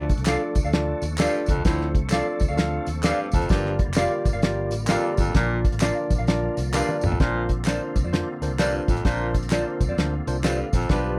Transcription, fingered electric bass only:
0.18 C2
0.55 D2
0.64 D2
1.02 D#2
1.48 D2
1.57 C#2
1.65 D2
2.03 C2
2.41 D2
2.49 D2
2.87 D#2
3.33 D2
3.42 F#1
3.50 G1
3.88 F1
4.26 G1
4.34 G1
4.72 A1
5.18 G1
5.27 A1
5.35 A#1
5.73 A1
6.10 A#1
6.19 A#1
6.58 C2
7.03 A#1
7.12 A1
7.20 A#1
7.95 C2
8.04 F2
8.41 D2
8.50 C2
8.88 A1
9.05 A#1
9.81 C2
9.88 F2
9.97 D2
10.27 C2
10.73 A#1
10.90 B1

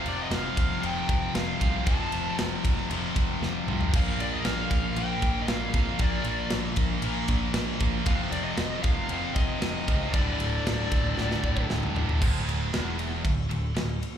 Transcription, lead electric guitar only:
0.09 D5
0.23 D#5
0.35 F5
0.86 G5
1.36 F5
1.88 A5
3.96 F5
4.21 D5
4.33 D#5
4.45 F5
4.97 G5
5.42 D#5
5.48 F5
6.02 D5
8.06 F5
8.32 D5
8.44 D#5
8.83 F5
9.35 D#5
10.13 D5

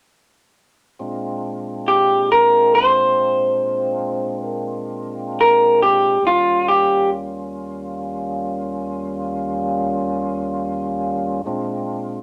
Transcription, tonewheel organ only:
0.99 A#2 G#3 C4 D4 F4
6.22 D#2 G3 A#3 C#4 F4
11.45 A#2 G#3 C4 D4 F4

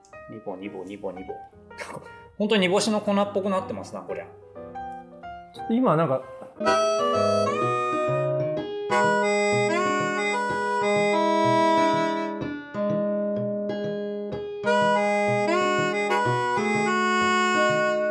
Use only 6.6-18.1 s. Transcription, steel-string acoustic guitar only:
6.67 E2 G#4
6.99 B3
7.14 G#2
7.46 A2
7.61 B2 F#4
7.92 D#4
8.08 C#3
8.40 D#3
8.57 E2 G#4
8.90 G#3
9.04 E3
9.52 B2
9.85 D4
10.00 E3
10.49 E2 G#4
10.81 G#3
10.96 E3
11.44 B2
11.77 D4
11.93 E3
12.41 E2 D4
12.74 G#3
12.90 E3
13.36 B2
13.69 G#4
13.84 E3
14.32 E2 G#4
14.63 G#3
14.81 E3
15.27 B2
15.61 D4
15.78 E3
16.25 B2 F#4
16.57 A3
16.74 D#3
17.21 F#2
17.54 D#4
17.69 D#3

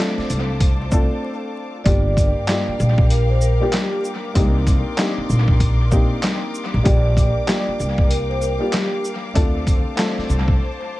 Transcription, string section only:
Already playing: C5 F5 A5 D6
1.85 A#4 F5 G5 D6
4.36 D5 C6
6.85 F5 G5
9.34 C5 A5

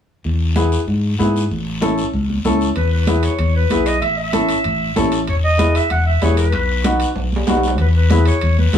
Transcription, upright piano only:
0.56 B3 E4 G#4
1.19 B3 E4 G#4
1.81 C#4 E4 A4
2.45 C#4 E4 A4
3.07 B3 E4 G#4
3.71 B3 E4 G#4
4.32 C#4 E4 A4
4.96 C#4 E4 A4
5.58 B3 E4 G#4
6.21 B3 E4 G#4
6.85 B3 D#4 F#4
7.48 B3 D#4 F#4
8.11 B3 E4 G#4
8.74 B3 E4 G#4

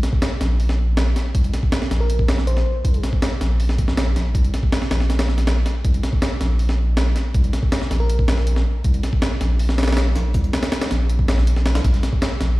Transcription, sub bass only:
0.41 A#1
1.35 C2
1.91 A#1
2.85 C2
3.41 A#1
4.16 A#1
4.35 C2
4.91 A#1
5.85 C2
6.41 A#1
7.34 C2
7.91 A#1
8.85 C2
9.41 A#1
10.16 A#1
10.35 C2
10.91 A#1
11.75 C2
11.85 C2
12.41 A#1

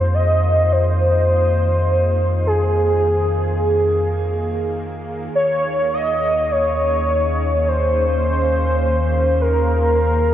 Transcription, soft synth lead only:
Already playing: C5
0.14 D#5
0.72 C5
2.47 G#4
5.35 C#5
5.94 D#5
6.52 C#5
7.68 C5
9.41 A#4

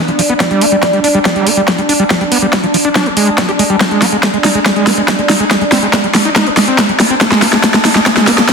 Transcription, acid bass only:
0.08 F3
0.19 F3
0.29 B3
0.40 G3
0.51 G3
0.61 B3
0.72 G3
0.83 G3
0.93 G3
1.04 D4
1.15 G3
1.25 G3
1.36 G3
1.47 B3
1.57 G3
1.68 G3
1.78 G3
1.89 D4
2.00 G3
2.10 G3
2.21 G3
2.32 B3
2.42 G3
2.53 G3
2.64 F3
2.74 F3
2.85 D4
2.95 D4
3.06 F3
3.17 G#3
3.27 G3
3.38 G3
3.49 G4
3.59 G#3
3.70 G3
3.81 G#3
3.91 G#3
4.02 C4
4.12 G#3
4.23 G#3
4.34 G#3
4.44 D#4
4.55 G#3
4.66 G#3
4.76 G#3
4.87 C4
4.98 G#3
5.08 G#3
5.19 G#3
5.30 D#4
5.40 G#3
5.51 G#3
5.61 G#3
5.72 C4
5.83 G#3
5.93 G#3
6.04 G3
6.15 G3
6.25 D#4
6.36 D#4
6.47 G3
6.57 G#3
6.68 C4
6.78 G#3
6.89 G3
7.00 G3
7.10 C4
7.21 G#3
7.32 G#3
7.42 C4
7.53 G#3
7.64 G#3
7.74 G#3
7.85 D#4
7.95 G#3
8.06 G#3
8.17 G#3
8.27 C4
8.38 G#3
8.49 G#3

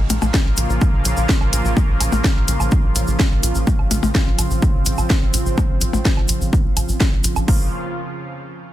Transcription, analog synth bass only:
0.10 A#1
0.22 A#1
0.46 A#1
0.58 A#1
0.70 A#1
0.93 A#1
1.05 A#1
1.17 A#1
1.41 A#1
1.53 A#1
1.65 A#1
1.89 A#1
2.01 A#1
2.12 A#1
2.36 A#1
2.48 A#1
2.60 A#1
2.84 A#1
2.96 A#1
3.08 A#1
3.31 A#1
3.43 A#1
3.55 A#1
3.79 A#1
3.91 A#1
4.03 A#1
4.27 A#1
4.39 A#1
4.51 A#1
4.74 A#1
4.86 A#1
4.98 A#1
5.22 A#1
5.34 A#1
5.46 A#1
5.70 A#1
5.82 A#1
5.93 A#1
6.17 A#1
6.29 A#1
6.41 A#1
6.65 A#1
6.77 A#1
6.89 A#1
7.12 A#1
7.24 A#1
7.36 A#1
7.48 A#1

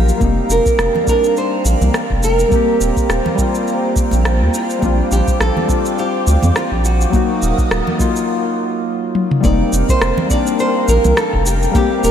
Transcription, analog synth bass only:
Already playing: A#1
0.21 F1
0.49 F1
0.79 F1
1.65 A#1
1.82 C2
2.10 F1
2.81 D#1
3.09 D#1
4.13 A#1
4.42 D#2
4.83 A#1
5.12 A#1
5.41 A#1
6.27 D2
6.44 F2
6.72 A#1
7.42 D#1
7.71 D#1
9.44 F1
9.73 F1
10.02 F1
10.88 A#1
11.05 C2
11.33 F1
12.04 D#1

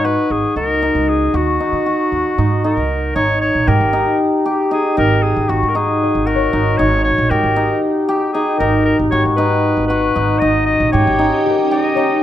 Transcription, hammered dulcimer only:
Already playing: D#4
0.05 F#4
0.57 D#4
0.83 D#4
1.34 F#4
1.60 D#4
1.86 F#4
2.38 D#4
2.64 D#4
3.16 D#4
3.67 G4
3.93 D#4
4.46 G4
4.71 D#4
4.97 D#4
5.49 F#4
5.75 D#4
6.27 F#4
6.53 D#4
6.79 D#4
7.31 G4
7.56 D#4
8.09 G4
8.35 D#4
8.60 D#4
9.12 F#4
9.38 D#4
9.90 F#4
10.15 D#4
10.42 D#4
10.93 G4
11.19 D#4
11.71 G4
11.97 D#4

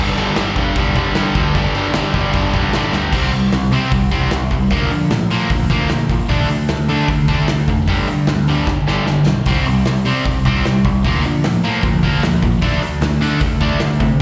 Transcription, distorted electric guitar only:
Already playing: G2 D3 G3 D4
0.16 G2 D3 G3
0.36 G2 D3 G3
0.56 G2 D3 G3
0.76 G2 D3 G3
0.95 G2 D3 G3
1.15 G2 D3 G3
1.35 G2 D3 G3
1.55 G2 D3 G3
1.75 G2 D3 G3
1.95 G2 D3 G3
2.14 G2 D3 G3
2.34 G2 D3 G3
2.54 G2 D3 G3
2.74 G2 D3 G3
2.93 G2 D3 G3
3.12 C3 G3 C4
3.33 C3 G3
3.53 C3 G3
3.72 C3 G3 C4
3.92 C3 G3
4.11 C3 G3 C4
4.32 C3 G3
4.51 C3 G3
4.71 A#2 F3 A#3
4.92 A#2 F3
5.11 A#2 F3
5.31 A#2 F3 A#3
5.51 A#2 F3
5.70 A#2 F3 A#3
5.90 A#2 F3
6.10 A#2 F3
6.28 D3 A3 D4
6.49 D3 A3
6.69 D3 A3
6.89 D3 A3 D4
7.09 D3 A3
7.28 D3 A3 D4
7.49 D3 A3
7.69 D3 A3
7.88 G2 D3 G3
8.08 G2 D3
8.29 G2 D3
8.48 G2 D3 G3
8.67 G2 D3
8.87 G2 D3 G3
9.06 G2 D3
9.27 G2 D3
9.47 C3 G3 C4
9.67 C3 G3
9.86 C3 G3
10.05 C3 G3 C4
10.25 C3 G3
10.45 C3 G3 C4
10.65 C3 G3
10.85 C3 G3
11.05 A#2 F3 A#3
11.25 A#2 F3
11.44 A#2 F3
11.64 A#2 F3 A#3
11.83 A#2 F3
12.03 A#2 F3 A#3
12.23 A#2 F3
12.43 A#2 F3
12.62 D3 A3 D4
12.82 D3 A3
13.02 D3 A3
13.21 D3 A3 D4
13.41 D3 A3
13.61 D3 A3 D4
13.80 D3 A3
14.00 D3 A3

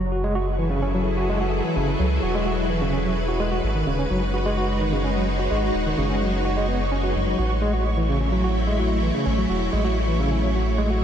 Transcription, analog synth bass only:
Already playing: F#1
1.76 F#1
1.99 C#2
2.23 E1
3.63 G#1
3.87 D#1
4.10 F#1
5.51 G#1
5.74 D#1
5.98 F#1
7.15 F#1
7.39 A1
9.26 A1
9.50 E1
9.73 A1

